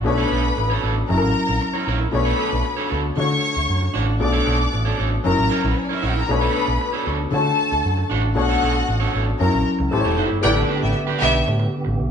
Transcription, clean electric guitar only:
0.05 muted clean electric guitar stroke soft
0.18 0.29 D4 medium
0.18 0.30 A4 medium
0.18 0.31 C#5 medium
0.30 0.46 D4 medium
0.30 0.44 A4 medium
0.30 0.43 C#5 medium
0.44 muted clean electric guitar stroke soft
0.57 muted clean electric guitar stroke soft
0.70 0.81 D4 medium
0.70 0.82 A4 medium
0.70 0.83 C#5 medium
0.82 0.98 D4 medium
0.82 0.96 A4 medium
0.82 0.95 C#5 medium
0.96 muted clean electric guitar stroke soft
1.09 muted clean electric guitar stroke soft
1.22 muted clean electric guitar stroke soft
1.47 muted clean electric guitar stroke soft
1.61 muted clean electric guitar stroke soft
1.74 1.85 E4 medium
1.74 1.87 A#4 medium
1.74 1.88 C#5 medium
1.87 2.06 E4 medium
1.87 2.00 A#4 medium
1.87 1.99 C#5 medium
2.00 muted clean electric guitar stroke soft
2.13 muted clean electric guitar stroke soft
2.25 2.37 D4 medium
2.25 2.38 A4 medium
2.25 2.39 C#5 medium
2.39 2.54 D4 medium
2.39 2.52 A4 medium
2.39 2.51 C#5 medium
2.52 muted clean electric guitar stroke medium
2.64 muted clean electric guitar stroke soft
2.77 2.88 D4 medium
2.77 2.89 A4 medium
2.77 2.90 C#5 medium
2.89 3.05 D4 medium
2.89 3.03 A4 medium
2.89 3.02 C#5 medium
3.03 muted clean electric guitar stroke soft
3.16 muted clean electric guitar stroke soft
3.29 muted clean electric guitar stroke soft
3.55 muted clean electric guitar stroke soft
3.81 muted clean electric guitar stroke soft
3.94 4.14 D4 medium
3.94 4.07 F#4 medium
3.94 4.06 C#5 medium
4.07 muted clean electric guitar stroke soft
4.20 muted clean electric guitar stroke soft
4.33 4.45 D4 medium
4.33 4.45 A4 medium
4.33 4.47 C#5 medium
4.46 4.61 D4 medium
4.46 4.59 A4 medium
4.46 4.58 C#5 medium
4.59 muted clean electric guitar stroke medium
4.72 muted clean electric guitar stroke soft
4.85 4.97 D4 medium
4.85 4.98 A4 medium
4.85 4.99 C#5 medium
4.98 5.14 D4 medium
4.98 5.11 A4 medium
4.98 5.10 C#5 medium
5.11 muted clean electric guitar stroke soft
5.24 muted clean electric guitar stroke soft
5.37 muted clean electric guitar stroke medium
5.50 5.64 E4 medium
5.50 5.63 A#4 medium
5.50 5.62 C#5 loud
5.63 5.75 E4 soft
5.63 5.75 A#4 medium
5.63 5.76 C#5 medium
5.76 muted clean electric guitar stroke soft
5.89 6.01 E4 medium
5.89 6.02 A#4 medium
5.89 6.03 C#5 medium
6.02 6.22 E4 medium
6.02 6.16 A#4 medium
6.02 6.15 C#5 medium
6.16 muted clean electric guitar stroke soft
6.29 muted clean electric guitar stroke soft
6.41 6.53 D4 medium
6.41 6.53 A4 medium
6.41 6.54 C#5 medium
6.54 6.69 D4 medium
6.54 6.67 A4 medium
6.54 6.66 C#5 medium
6.67 muted clean electric guitar stroke soft
6.80 muted clean electric guitar stroke soft
6.93 7.05 D4 medium
6.93 7.06 A4 medium
6.93 7.07 C#5 medium
7.06 7.21 D4 medium
7.06 7.19 A4 medium
7.06 7.17 C#5 medium
7.19 muted clean electric guitar stroke soft
7.32 muted clean electric guitar stroke soft
7.45 muted clean electric guitar stroke soft
7.71 muted clean electric guitar stroke soft
7.97 muted clean electric guitar stroke soft
8.10 8.29 D4 medium
8.10 8.23 F#4 loud
8.10 8.22 C#5 medium
8.23 muted clean electric guitar stroke soft
8.36 muted clean electric guitar stroke soft
8.49 8.61 D4 medium
8.49 8.62 A4 medium
8.49 8.63 C#5 medium
8.62 8.77 D4 medium
8.62 8.76 A4 medium
8.62 8.74 C#5 medium
8.75 muted clean electric guitar stroke medium
8.87 muted clean electric guitar stroke soft
9.00 9.12 D4 medium
9.00 9.13 A4 medium
9.00 9.14 C#5 medium
9.13 9.29 D4 medium
9.13 9.27 A4 medium
9.13 9.25 C#5 medium
9.27 muted clean electric guitar stroke soft
9.40 muted clean electric guitar stroke soft
9.53 muted clean electric guitar stroke medium
9.79 muted clean electric guitar stroke soft
9.92 muted clean electric guitar stroke soft
10.04 10.16 E4 soft
10.04 10.16 G4 medium
10.04 10.17 C#5 medium
10.17 10.37 E4 medium
10.17 10.30 G4 medium
10.17 10.28 C#5 medium
10.29 muted clean electric guitar stroke soft
10.43 muted clean electric guitar stroke soft
10.55 10.67 D4 medium
10.55 10.68 G4 medium
10.55 10.69 B4 medium
10.69 10.84 D4 medium
10.69 10.82 G4 medium
10.69 10.81 B4 medium
10.82 muted clean electric guitar stroke medium
10.94 muted clean electric guitar stroke soft
11.07 11.19 D4 medium
11.07 11.20 G4 medium
11.07 11.21 B4 medium
11.20 11.36 D4 medium
11.20 11.34 G4 medium
11.20 11.32 B4 medium
11.33 muted clean electric guitar stroke soft
11.47 muted clean electric guitar stroke medium
11.60 muted clean electric guitar stroke medium
11.85 muted clean electric guitar stroke medium

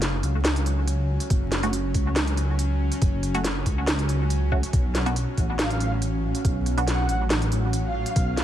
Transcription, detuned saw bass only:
0.00 0.22 F#1 loud
0.23 1.19 C#2 medium
1.30 1.62 F#1 loud
1.63 1.93 F#1 loud
1.95 2.90 C#2 medium
3.02 3.33 F#1 loud
3.35 3.65 F#1 loud
3.66 4.62 C#2 medium
4.73 5.26 B1 loud
5.38 6.33 A1 medium
6.45 6.76 B1 loud
6.77 7.08 B1 loud
7.09 8.05 A1 medium
8.16 8.44 B1 loud

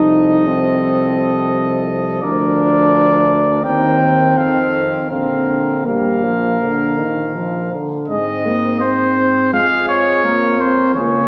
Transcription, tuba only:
0.00 2.19 C2 medium
2.23 3.66 D2 medium
3.64 4.38 D#2 medium
4.37 4.94 F2 medium
5.11 7.72 A#1 soft
8.09 9.54 G#2 medium
9.53 10.97 F2 medium
10.96 11.27 C#2 medium

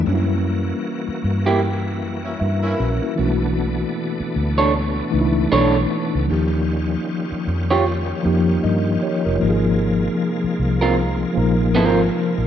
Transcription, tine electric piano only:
0.04 1.42 G3 medium
0.04 1.43 A#3 medium
0.04 1.44 C#4 medium
0.08 0.15 D4 medium
0.15 1.48 E4 medium
2.40 3.13 E5 medium
2.63 2.78 E4 medium
2.63 2.78 A#4 medium
2.79 3.01 C#4 medium
2.79 3.01 F#4 medium
3.02 3.39 A#3 soft
3.02 3.39 E4 medium
3.16 4.54 E3 medium
3.16 4.54 A3 medium
3.16 3.25 C#4 medium
3.16 4.56 F#4 medium
3.25 4.58 D4 medium
5.10 6.15 E3 medium
5.10 6.16 A3 medium
5.10 6.16 D4 medium
5.10 5.21 D#4 medium
5.21 6.20 E4 loud
6.28 7.66 F3 medium
6.28 7.66 A#3 medium
6.28 7.67 D#4 medium
6.28 7.68 G4 medium
8.23 9.27 F3 medium
8.23 9.28 A#3 medium
8.23 9.28 D#4 medium
8.23 8.64 G4 loud
8.63 9.00 A#4 medium
8.63 9.00 D#5 medium
9.03 9.24 G4 medium
9.03 9.24 C#5 medium
9.26 9.63 F4 medium
9.26 9.62 A#4 medium
9.39 10.77 F3 medium
9.39 10.78 A#3 medium
9.39 10.79 D#4 medium
9.39 9.49 G4 medium
9.49 10.82 G#4 medium
11.34 12.38 F3 medium
11.34 12.39 A#3 medium
11.34 12.40 D#4 medium
11.34 12.40 A#4 loud

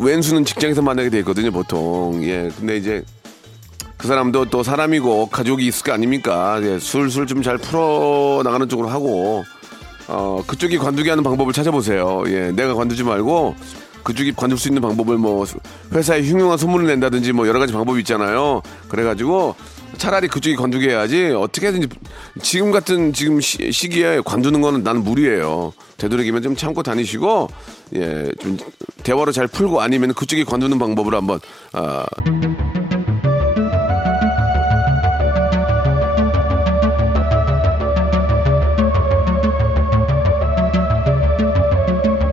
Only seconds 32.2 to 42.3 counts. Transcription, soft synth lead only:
33.24 33.54 D5 loud
33.57 33.91 E5 loud
33.89 35.21 F#5 loud
35.20 37.15 D5 loud
37.15 37.76 E5 loud
37.81 38.80 D5 loud
38.78 40.10 C#5 loud
40.09 40.43 D5 medium
40.41 41.08 E5 loud
41.07 41.73 D5 medium
41.72 42.32 C#5 medium

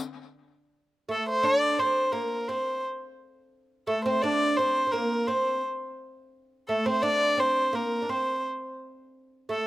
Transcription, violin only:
1.12 1.27 A4 medium
1.29 1.46 C5 medium
1.45 1.81 D5 loud
1.79 2.13 C5 medium
2.12 2.50 A#4 medium
2.48 2.84 C5 medium
3.88 4.04 A4 medium
4.04 4.23 C5 medium
4.22 4.58 D5 loud
4.56 4.93 C5 medium
4.91 5.29 A#4 medium
5.27 5.63 C5 medium
6.68 6.87 A4 medium
6.86 7.03 C5 medium
7.02 7.41 D5 loud
7.40 7.76 C5 medium
7.74 8.11 A#4 medium
8.10 8.44 C5 medium
9.51 9.66 A4 medium

